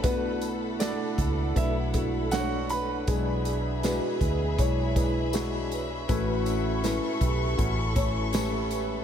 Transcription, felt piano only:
X:1
M:4/4
L:1/8
Q:1/4=80
K:Bm
V:1 name="Felt piano"
[A,DFB]2 [A,DFA]2 [A,DFB] [A,DFA] [A,DF=c^c]2 | [^G,DEB]2 [G,DEB]2 [G,DEc] [G,DEB] [G,DEF]2 | [A,CEB]2 [A,CEB]2 [A,CEF] [A,CEc] [A,CEB]2 |]
V:2 name="Felt piano" clef=bass
B,,3 z4 z | B,,3 z4 z | A,,3 z4 z |]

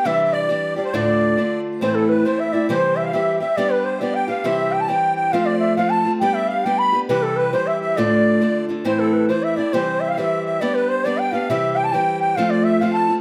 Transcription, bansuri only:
X:1
M:2/4
L:1/16
Q:"Swing" 1/4=136
K:C
V:1 name="Bansuri"
e2 d4 d c | d6 z2 | c A B2 c e d2 | c2 e f e2 e2 |
d B c2 d g f2 | e2 g a g2 g2 | f d e2 f a2 z | g e f2 g b2 z |
B A B2 c e e2 | d6 z2 | c A B2 c e d2 | c2 e f e2 e2 |
d B c2 d g f2 | e2 g a g2 g2 | f d e2 f a2 z |]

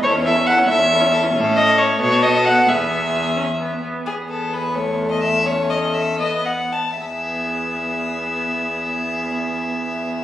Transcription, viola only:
X:1
M:6/8
L:1/16
Q:3/8=86
K:E
V:1 name="Viola"
E C E C E C E C E C E C | C6 B,6 | B,6 C2 B,2 B,2 | B,6 A,6 |
C6 B,4 z2 | B,12- | B,12 |]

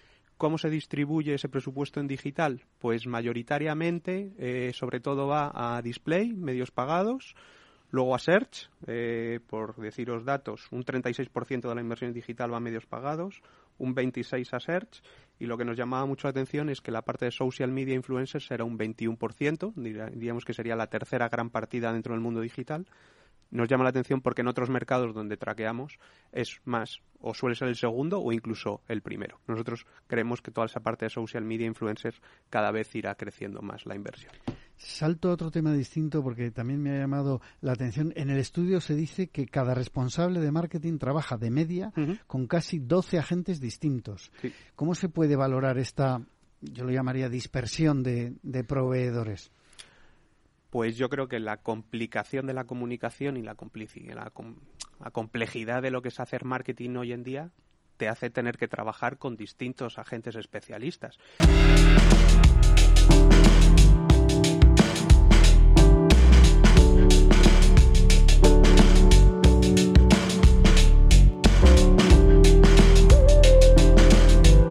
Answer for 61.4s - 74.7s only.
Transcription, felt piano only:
X:1
M:4/4
L:1/16
Q:"Swing 16ths" 1/4=90
K:Em
V:1 name="Felt piano"
[E,DG]8- [E,DG]2 [E,DG]6 | [E,DG]8- [E,DG]2 [E,DG]6 | [F,DA]8- [F,DA]2 [F,DA]6 | [F,DA]8- [F,DA]2 z3 [F,Dc]3 |
[E,DG]8- [E,DG]2 [E,DG]6 |]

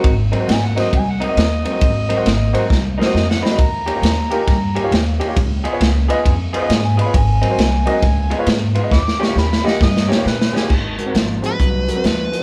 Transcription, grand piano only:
X:1
M:4/4
L:1/16
Q:"Swing" 1/4=135
K:Abmix
V:1 name="Grand piano"
z2 [Bc] [GBc] z2 [GBc] z3 [Be] [GBe] z2 [Bc] [GBc] | z2 [Bc] [GBc] z2 [GBc] z3 [Be] [GBc] z2 [Bc] [GBe] | z2 [=Gd] [FGd] z2 [FGB] z3 [Gd] [FGd] z2 [Gd] [FGd] | z2 [_ce] [Fcd] z2 [Fce] z3 [ce] [Fce] z2 [ce] [Fcd] |
z2 [Bc] [GBc] z2 [GBe] z3 [_ce] [Fcd] z2 [cf] [Fce] | z2 [=Gd] [FGd] z2 [FGe] z3 [Gd] [FGd] z2 [Gd] [FGd] | z2 [GB] [CGB] z2 [CGA] z3 [GB] [CGB] z2 [GB] z |]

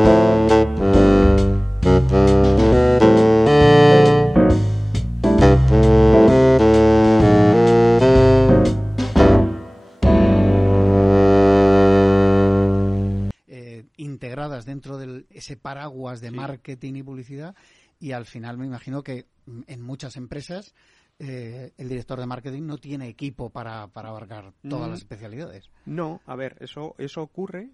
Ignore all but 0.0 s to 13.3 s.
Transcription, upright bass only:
X:1
M:4/4
L:1/8
Q:"Swing" 1/4=133
K:G
V:1 name="Upright bass" clef=bass
D,,3 F,,, G,,,4 | C,,4 D,,4 | _B,,,3 A,,, _A,,,2 B,,,2 | C,,3 A,, D,,3 z |
_B,,,4 _A,,,2 A,,,2 | G,,, z2 G,,,4- G,,,- | G,,,8 |]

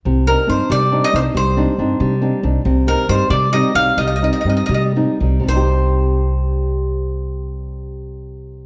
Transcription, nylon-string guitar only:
X:1
M:6/8
L:1/8
Q:3/8=87
K:Cm
V:1 name="Nylon-string guitar"
C, [CDE] [CDE] G, [CDE] [CDE] | G, [CDE] [CDE] G, [CDE] [CDE] | C, [G,CE] [G,CE] G, [G,CE] [G,CE] | G, [G,CE] [G,CE] G, [G,CE] [G,CE] |
[C,G,CEG]6- | [C,G,CEG]6 |]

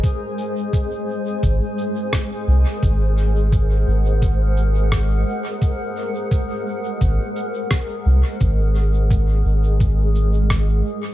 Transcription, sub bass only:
X:1
M:4/4
L:1/8
Q:"Swing 16ths" 1/4=86
K:Abmix
V:1 name="Sub bass" clef=bass
z4 A,,, z2 C,, | A,,,3 A,,,4 z | z4 A,,, z2 C,, | A,,,3 A,,,4 z |]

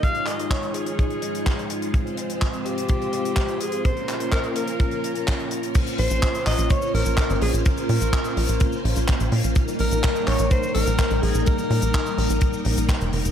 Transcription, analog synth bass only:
X:1
M:4/4
L:1/16
Q:1/4=126
K:Bbdor
V:1 name="Analog synth bass" clef=bass
z16 | z16 | z16 | z2 B,,, B,,, z2 B,,, B,,, z2 B,,, B,,, z A,,, B,,, B,,, |
z2 B,, B,,, z2 B,,, B,,, z2 B,,, B,,, z B,,, B,, B,,, | z2 B,,, B,,, z2 B,,, B,,, z2 B,,, B,,, z B,,, B,,, B,,, | z2 B,, B,,, z2 B,,, B,,, z2 B,,, B,,, z F,,, F,,, F,,, |]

